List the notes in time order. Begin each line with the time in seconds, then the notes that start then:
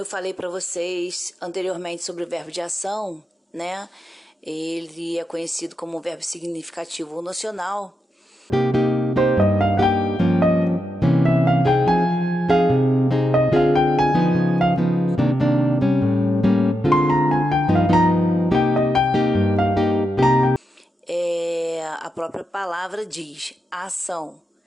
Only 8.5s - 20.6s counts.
8.52 C3 A#3 D#4 G4
8.74 A#3 D#4 G4
9.16 A#3 D#4 G4 C5
9.37 G2 D#5
9.61 F5
9.77 A#3 D#4 G4 F#5
9.82 G5
10.19 G2 F3 A#3 C#4
10.42 D#5
11.02 C3 E3 A#3 C#4
11.25 E5
11.47 F5
11.65 C4 D#4 G#4 G5
11.86 F3 G#5
12.49 C4 D#4 G#4 F5
12.70 C3
13.11 C4 D#4 G#4
13.34 D#5
13.52 D3 C4 F4 G#4
13.56 F5
13.75 G5
13.99 G#5
14.14 F3 B3 D#4
14.35 C#3
14.61 F5
14.78 F3 B3 D#4
15.18 C3 D#3 A#3 D4
15.40 D#3 A#3 D4
15.81 G3 C#4
16.02 A2
16.44 G3 A#3 C#4
16.84 D3 G#3 C4 F4
16.92 C6
17.10 A#5
17.31 G#5
17.52 G5
17.68 G2 F3 B3 D#4
17.75 F5
17.89 F3 B3 D#4 A#5
18.51 C3 A#3 D#4 G4
18.55 G5
18.76 D#5
18.95 G5
19.14 A#3 D#4 G4
19.35 G2
19.59 F5
19.76 A#3 D#4 G4
20.17 C3 A#3 D#4 G4
20.23 A#5
20.43 G5